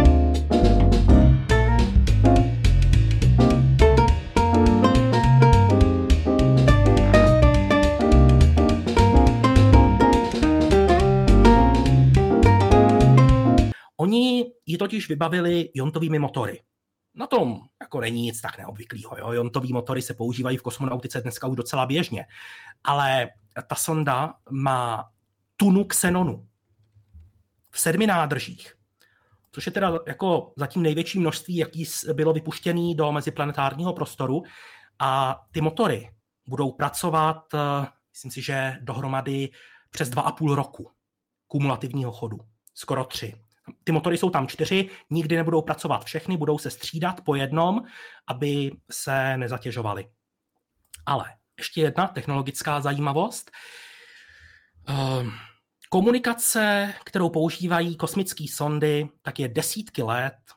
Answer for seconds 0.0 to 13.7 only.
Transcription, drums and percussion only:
0.05 kick soft
0.05 ride soft
0.34 hi-hat pedal medium
0.51 snare soft
0.63 snare medium
0.80 floor tom medium
0.92 snare soft
0.92 hi-hat pedal soft
1.09 kick medium
1.09 crash medium
1.21 kick soft
1.49 kick soft
1.49 hi-hat pedal medium
1.49 ride medium
1.78 kick soft
1.78 snare soft
1.78 ride medium
1.96 kick medium
2.07 kick soft
2.07 hi-hat pedal medium
2.07 ride medium
2.25 ride soft
2.36 kick soft
2.36 ride medium
2.64 kick soft
2.64 hi-hat pedal medium
2.64 ride medium
2.82 ride soft
2.93 kick soft
2.93 ride medium
3.11 ride soft
3.21 kick soft
3.21 hi-hat pedal medium
3.21 ride medium
3.39 snare soft
3.50 kick soft
3.50 ride medium
3.79 kick soft
3.79 hi-hat pedal soft
3.79 ride medium
3.97 ride soft
4.08 kick soft
4.08 ride medium
4.37 kick soft
4.37 hi-hat pedal medium
4.37 ride medium
4.54 ride soft
4.66 kick soft
4.66 ride medium
4.94 kick soft
4.94 hi-hat pedal medium
4.94 ride medium
5.12 snare soft
5.23 kick soft
5.23 ride medium
5.52 kick soft
5.52 hi-hat pedal medium
5.52 ride medium
5.70 ride soft
5.81 kick soft
5.81 ride medium
6.10 kick soft
6.10 hi-hat pedal medium
6.10 ride medium
6.39 kick soft
6.39 ride medium
6.56 snare soft
6.68 kick soft
6.68 hi-hat pedal soft
6.68 ride medium
6.86 ride soft
6.97 kick soft
6.97 ride medium
7.14 snare medium
7.14 ride medium
7.26 hi-hat pedal medium
7.43 kick soft
7.43 ride soft
7.54 kick soft
7.54 ride medium
7.72 ride soft
7.83 kick soft
7.83 hi-hat pedal medium
7.83 ride medium
8.00 ride soft
8.11 kick soft
8.11 ride medium
8.29 ride soft
8.40 kick soft
8.40 hi-hat pedal medium
8.40 ride medium
8.57 ride soft
8.68 kick soft
8.68 ride medium
8.87 snare soft
8.98 kick soft
8.98 snare soft
8.98 hi-hat pedal medium
8.98 ride medium
9.15 kick soft
9.15 ride soft
9.26 kick soft
9.26 ride medium
9.45 ride soft
9.55 kick soft
9.55 snare soft
9.55 hi-hat pedal medium
9.55 ride medium
9.73 kick medium
9.73 ride medium
10.13 kick soft
10.13 hi-hat pedal medium
10.13 ride medium
10.23 snare soft
10.31 snare soft
10.31 ride soft
10.42 kick soft
10.42 ride medium
10.60 snare soft
10.70 kick soft
10.70 hi-hat pedal medium
10.70 ride medium
10.88 snare soft
10.88 ride soft
10.99 kick soft
10.99 ride medium
11.27 kick soft
11.27 hi-hat pedal medium
11.27 ride medium
11.45 snare medium
11.45 ride medium
11.74 snare soft
11.74 ride soft
11.85 kick soft
11.85 hi-hat pedal medium
11.85 ride medium
12.14 kick soft
12.14 ride medium
12.43 kick soft
12.43 hi-hat pedal soft
12.43 ride medium
12.60 ride soft
12.71 kick soft
12.71 ride medium
12.89 ride soft
13.00 kick soft
13.00 hi-hat pedal medium
13.00 ride medium
13.18 ride soft
13.29 kick soft
13.29 ride soft
13.58 kick soft
13.58 hi-hat pedal medium
13.58 ride medium

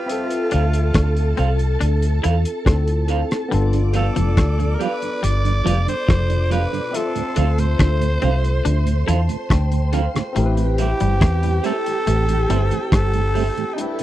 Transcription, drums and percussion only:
0.09 closed hi-hat medium
0.30 closed hi-hat medium
0.51 closed hi-hat medium
0.73 closed hi-hat medium
0.94 kick loud
0.94 cross-stick loud
0.94 closed hi-hat loud
1.17 closed hi-hat medium
1.37 closed hi-hat medium
1.59 closed hi-hat medium
1.81 closed hi-hat medium
2.02 closed hi-hat medium
2.24 closed hi-hat medium
2.45 closed hi-hat medium
2.66 kick loud
2.66 cross-stick loud
2.66 closed hi-hat medium
2.88 closed hi-hat medium
3.08 closed hi-hat medium
3.31 cross-stick medium
3.31 closed hi-hat medium
3.52 closed hi-hat medium
3.73 closed hi-hat medium
3.93 closed hi-hat medium
4.16 closed hi-hat medium
4.37 kick loud
4.37 cross-stick loud
4.37 closed hi-hat loud
4.60 closed hi-hat medium
4.81 closed hi-hat medium
5.02 closed hi-hat medium
5.24 closed hi-hat medium
5.45 closed hi-hat medium
5.67 closed hi-hat medium
5.88 closed hi-hat medium
6.09 kick loud
6.09 cross-stick loud
6.09 closed hi-hat loud
6.30 closed hi-hat medium
6.51 closed hi-hat medium
6.74 closed hi-hat medium
6.94 closed hi-hat medium
7.16 closed hi-hat medium
7.36 closed hi-hat medium
7.58 closed hi-hat medium
7.79 kick loud
7.79 cross-stick loud
7.79 closed hi-hat medium
8.02 closed hi-hat medium
8.22 closed hi-hat medium
8.44 closed hi-hat medium
8.65 closed hi-hat medium
8.87 closed hi-hat medium
9.08 closed hi-hat medium
9.29 closed hi-hat medium
9.50 kick loud
9.50 cross-stick loud
9.50 closed hi-hat medium
9.72 closed hi-hat medium
9.93 closed hi-hat medium
10.16 cross-stick medium
10.16 closed hi-hat medium
10.36 closed hi-hat medium
10.57 closed hi-hat medium
10.78 closed hi-hat medium
11.00 closed hi-hat medium
11.21 kick loud
11.21 cross-stick loud
11.21 closed hi-hat medium
11.43 closed hi-hat medium
11.64 closed hi-hat medium
11.86 closed hi-hat medium
12.07 closed hi-hat medium
12.29 closed hi-hat medium
12.50 closed hi-hat medium
12.71 closed hi-hat medium
12.92 kick loud
12.92 cross-stick loud
12.92 closed hi-hat loud
13.13 closed hi-hat medium
13.35 open hi-hat medium
13.58 closed hi-hat medium
13.78 closed hi-hat medium
13.99 closed hi-hat medium

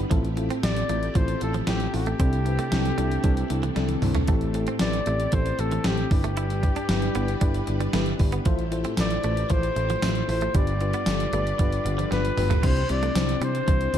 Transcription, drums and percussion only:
0.11 kick loud
0.11 closed hi-hat loud
0.25 closed hi-hat medium
0.37 closed hi-hat medium
0.50 closed hi-hat medium
0.63 snare loud
0.63 closed hi-hat medium
0.77 closed hi-hat medium
0.89 closed hi-hat medium
1.03 closed hi-hat soft
1.15 kick loud
1.15 closed hi-hat medium
1.28 closed hi-hat soft
1.41 closed hi-hat medium
1.54 closed hi-hat medium
1.67 snare loud
1.67 closed hi-hat medium
1.80 closed hi-hat soft
1.94 open hi-hat medium
2.06 closed hi-hat medium
2.20 kick loud
2.20 closed hi-hat medium
2.33 closed hi-hat soft
2.46 closed hi-hat medium
2.59 closed hi-hat medium
2.72 snare loud
2.72 closed hi-hat medium
2.85 closed hi-hat medium
2.98 closed hi-hat medium
3.12 closed hi-hat soft
3.24 kick loud
3.24 closed hi-hat medium
3.37 closed hi-hat medium
3.50 closed hi-hat medium
3.63 closed hi-hat medium
3.76 snare medium
3.76 closed hi-hat medium
3.89 closed hi-hat soft
3.89 high tom medium
4.02 mid tom medium
4.02 open hi-hat medium
4.14 closed hi-hat medium
4.14 floor tom medium
4.28 kick loud
4.28 closed hi-hat medium
4.41 closed hi-hat soft
4.54 closed hi-hat medium
4.67 closed hi-hat medium
4.79 snare loud
4.79 closed hi-hat medium
4.93 closed hi-hat medium
5.06 closed hi-hat medium
5.20 closed hi-hat soft
5.32 kick medium
5.32 closed hi-hat medium
5.46 closed hi-hat medium
5.59 closed hi-hat medium
5.71 closed hi-hat medium
5.84 snare loud
5.84 closed hi-hat medium
5.97 closed hi-hat soft
6.11 kick loud
6.11 open hi-hat medium
6.24 closed hi-hat medium
6.37 closed hi-hat medium
6.50 closed hi-hat soft
6.63 kick medium
6.63 closed hi-hat medium
6.76 closed hi-hat medium
6.89 snare loud
6.89 closed hi-hat medium
7.02 closed hi-hat medium
7.15 closed hi-hat medium
7.28 closed hi-hat soft
7.41 kick loud
7.41 closed hi-hat medium
7.54 closed hi-hat medium
7.67 closed hi-hat medium
7.80 closed hi-hat medium
7.93 snare loud
7.93 closed hi-hat medium
8.06 closed hi-hat soft
8.19 kick medium
8.19 open hi-hat medium
8.32 closed hi-hat medium
8.45 kick loud
8.45 closed hi-hat medium
8.59 closed hi-hat soft
8.72 closed hi-hat medium
8.84 closed hi-hat medium
8.97 snare loud
8.97 closed hi-hat medium
8.97 tambourine medium
9.11 closed hi-hat medium
9.24 closed hi-hat medium
9.37 closed hi-hat soft
9.50 kick loud
9.50 closed hi-hat loud
9.63 closed hi-hat medium
9.76 closed hi-hat medium
9.90 closed hi-hat medium
10.02 snare loud
10.02 closed hi-hat medium
10.02 tambourine medium
10.15 closed hi-hat soft
10.29 open hi-hat medium
10.41 closed hi-hat medium
10.54 kick loud
10.54 closed hi-hat loud
10.67 closed hi-hat medium
10.81 closed hi-hat medium
10.93 closed hi-hat medium
11.06 snare loud
11.06 closed hi-hat medium
11.06 tambourine medium
11.20 closed hi-hat medium
11.33 closed hi-hat medium
11.47 closed hi-hat soft
11.59 kick loud
11.59 closed hi-hat medium
11.72 closed hi-hat medium
11.86 closed hi-hat medium
11.99 closed hi-hat medium
12.12 snare medium
12.12 closed hi-hat medium
12.25 closed hi-hat soft
12.38 mid tom medium
12.38 open hi-hat medium
12.51 closed hi-hat medium
12.51 floor tom medium
12.63 kick loud
12.63 closed hi-hat loud
12.63 crash loud
12.77 closed hi-hat soft
12.89 closed hi-hat medium
13.03 closed hi-hat medium
13.15 snare loud
13.15 closed hi-hat loud
13.15 tambourine medium
13.29 closed hi-hat medium
13.41 closed hi-hat medium
13.55 closed hi-hat soft
13.68 kick loud
13.68 closed hi-hat loud
13.81 closed hi-hat medium
13.94 closed hi-hat medium

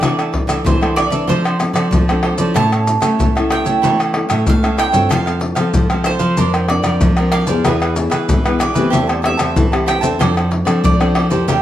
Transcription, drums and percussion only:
0.03 pandeiro medium
0.03 tamborim medium
0.03 maracas medium
0.03 surdo medium
0.19 pandeiro soft
0.19 tamborim medium
0.19 maracas soft
0.34 pandeiro medium
0.34 surdo medium
0.49 pandeiro medium
0.49 tamborim medium
0.49 maracas medium
0.66 pandeiro medium
0.66 maracas medium
0.66 surdo loud
0.83 pandeiro soft
0.83 tamborim medium
0.83 maracas soft
0.97 pandeiro medium
0.97 tamborim medium
0.97 maracas medium
1.12 pandeiro medium
1.12 maracas medium
1.29 pandeiro medium
1.29 maracas medium
1.29 surdo medium
1.45 pandeiro soft
1.45 tamborim medium
1.45 maracas soft
1.60 pandeiro medium
1.60 tamborim medium
1.60 maracas medium
1.76 pandeiro medium
1.76 tamborim medium
1.76 maracas medium
1.93 pandeiro medium
1.93 maracas medium
1.93 surdo medium
2.09 pandeiro soft
2.09 tamborim medium
2.09 maracas soft
2.23 pandeiro medium
2.23 tamborim medium
2.38 pandeiro medium
2.38 maracas medium
2.56 pandeiro medium
2.56 tamborim medium
2.56 maracas medium
2.56 surdo medium
2.72 pandeiro soft
2.72 tamborim medium
2.72 maracas soft
2.87 pandeiro medium
2.87 maracas medium
3.02 pandeiro medium
3.02 tamborim medium
3.02 maracas medium
3.20 pandeiro medium
3.20 maracas medium
3.20 surdo medium
3.37 pandeiro soft
3.37 tamborim medium
3.37 maracas soft
3.50 pandeiro medium
3.50 tamborim medium
3.66 pandeiro medium
3.66 maracas medium
3.84 pandeiro medium
3.84 maracas medium
3.84 surdo medium
4.00 pandeiro soft
4.00 tamborim medium
4.00 maracas soft
4.14 pandeiro medium
4.14 tamborim medium
4.30 pandeiro medium
4.30 tamborim medium
4.30 maracas medium
4.47 pandeiro medium
4.47 maracas medium
4.47 surdo loud
4.64 pandeiro soft
4.64 tamborim medium
4.64 maracas soft
4.78 pandeiro medium
4.78 tamborim medium
4.78 maracas medium
4.94 pandeiro medium
4.94 maracas medium
5.11 pandeiro medium
5.11 tamborim medium
5.11 maracas medium
5.11 surdo medium
5.27 pandeiro soft
5.27 tamborim medium
5.27 maracas soft
5.41 pandeiro medium
5.56 pandeiro medium
5.56 tamborim medium
5.56 maracas medium
5.74 pandeiro medium
5.74 maracas medium
5.74 surdo loud
5.90 pandeiro soft
5.90 tamborim medium
5.90 maracas soft
6.04 pandeiro medium
6.04 tamborim medium
6.04 maracas medium
6.19 pandeiro medium
6.19 maracas medium
6.37 pandeiro medium
6.37 maracas medium
6.37 surdo medium
6.54 pandeiro soft
6.54 tamborim medium
6.54 maracas soft
6.68 pandeiro medium
6.68 tamborim medium
6.84 pandeiro medium
6.84 tamborim medium
6.84 maracas medium
7.01 pandeiro medium
7.01 maracas medium
7.01 surdo loud
7.17 pandeiro soft
7.17 tamborim medium
7.17 maracas soft
7.32 pandeiro medium
7.32 tamborim medium
7.47 pandeiro medium
7.47 maracas medium
7.65 pandeiro medium
7.65 tamborim medium
7.65 maracas medium
7.65 surdo medium
7.82 pandeiro soft
7.82 tamborim medium
7.82 maracas soft
7.96 pandeiro medium
7.96 maracas medium
8.12 pandeiro medium
8.12 tamborim medium
8.12 maracas medium
8.29 pandeiro medium
8.29 maracas medium
8.29 surdo loud
8.46 pandeiro soft
8.46 tamborim medium
8.46 maracas soft
8.60 pandeiro medium
8.60 tamborim medium
8.60 maracas medium
8.76 pandeiro medium
8.76 maracas medium
8.93 pandeiro medium
8.93 maracas medium
8.93 surdo medium
9.09 pandeiro soft
9.09 tamborim medium
9.09 maracas soft
9.24 pandeiro medium
9.24 tamborim medium
9.39 pandeiro medium
9.39 tamborim medium
9.39 maracas medium
9.56 pandeiro medium
9.56 maracas medium
9.56 surdo loud
9.73 pandeiro soft
9.73 tamborim medium
9.73 maracas soft
9.88 pandeiro medium
9.88 tamborim medium
9.88 maracas medium
10.03 pandeiro medium
10.03 maracas medium
10.21 pandeiro medium
10.21 tamborim medium
10.21 maracas medium
10.21 surdo medium
10.37 pandeiro soft
10.37 tamborim medium
10.37 maracas soft
10.52 pandeiro medium
10.67 pandeiro medium
10.67 tamborim medium
10.67 maracas medium
10.84 pandeiro medium
10.84 maracas medium
10.84 surdo loud
11.01 pandeiro soft
11.01 tamborim medium
11.01 maracas soft
11.15 pandeiro medium
11.15 tamborim medium
11.31 pandeiro medium
11.31 maracas medium
11.48 pandeiro medium
11.48 maracas medium
11.48 surdo medium

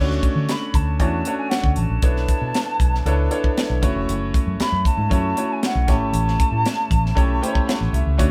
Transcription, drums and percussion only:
0.11 snare soft
0.23 kick medium
0.23 closed hi-hat medium
0.49 snare medium
0.49 closed hi-hat medium
0.74 kick medium
0.74 closed hi-hat medium
1.00 kick medium
1.00 closed hi-hat medium
1.25 closed hi-hat medium
1.51 snare loud
1.51 closed hi-hat medium
1.64 kick medium
1.76 closed hi-hat medium
2.02 kick loud
2.02 closed hi-hat medium
2.16 snare soft
2.28 kick medium
2.28 closed hi-hat medium
2.54 snare loud
2.54 closed hi-hat medium
2.80 kick medium
2.80 closed hi-hat medium
2.95 snare soft
3.06 closed hi-hat medium
3.31 closed hi-hat medium
3.44 kick medium
3.57 snare loud
3.57 closed hi-hat medium
3.83 kick medium
3.83 closed hi-hat medium
4.09 closed hi-hat medium
4.34 kick medium
4.34 closed hi-hat medium
4.60 snare loud
4.60 closed hi-hat medium
4.85 kick medium
4.85 closed hi-hat medium
5.11 kick medium
5.11 closed hi-hat medium
5.37 closed hi-hat medium
5.63 snare loud
5.63 closed hi-hat medium
5.88 kick loud
5.88 snare soft
5.88 closed hi-hat medium
6.14 closed hi-hat medium
6.28 snare soft
6.40 kick medium
6.40 closed hi-hat medium
6.66 snare medium
6.66 closed hi-hat medium
6.91 kick medium
6.91 closed hi-hat medium
7.06 snare soft
7.17 kick medium
7.17 closed hi-hat medium
7.43 closed hi-hat medium
7.55 kick medium
7.69 snare loud
7.69 closed hi-hat medium
7.94 closed hi-hat medium
8.19 kick loud
8.19 closed hi-hat medium

